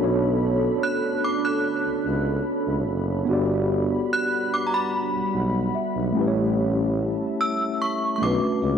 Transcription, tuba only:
0.00 B1
1.85 C#2
2.05 C#2
2.67 C#2
2.88 F#1
3.29 G1
5.14 B1
5.34 B1
5.96 B1
6.17 A1
8.22 B1
8.43 C#2
8.63 C#2

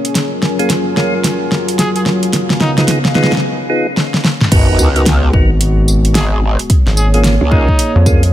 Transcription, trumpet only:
1.79 G#4
1.96 G#4
2.61 D#4
2.78 D#4
6.15 G#4
6.32 G#4
6.97 G#4
7.14 G#4
7.51 D#4

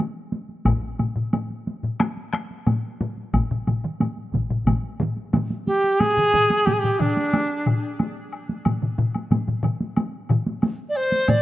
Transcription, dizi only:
5.67 G4
6.00 G#4
6.66 G4
6.73 G#4
6.79 G4
7.00 D4
10.89 D5
10.97 C5
11.29 D5

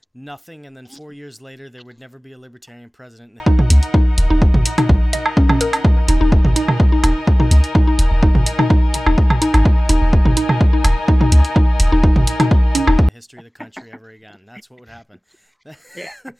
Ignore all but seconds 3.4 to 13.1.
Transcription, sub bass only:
3.70 C#2
4.18 D#1
4.30 D#1
4.54 G#1
4.89 A#1
6.08 D#1
6.21 D#1
6.45 G#1
7.04 D#1
7.51 C#2
7.99 D#1
8.11 D#1
8.35 G#1
9.06 D#1
9.54 G#1
9.89 D#1
10.02 D#1
10.25 G#1
10.84 D#1
11.32 C#2
11.80 D#1
11.92 D#1
12.16 G#1
12.87 D#1

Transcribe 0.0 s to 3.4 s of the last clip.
Nothing, and then four years later, there would never be a libertarian president in the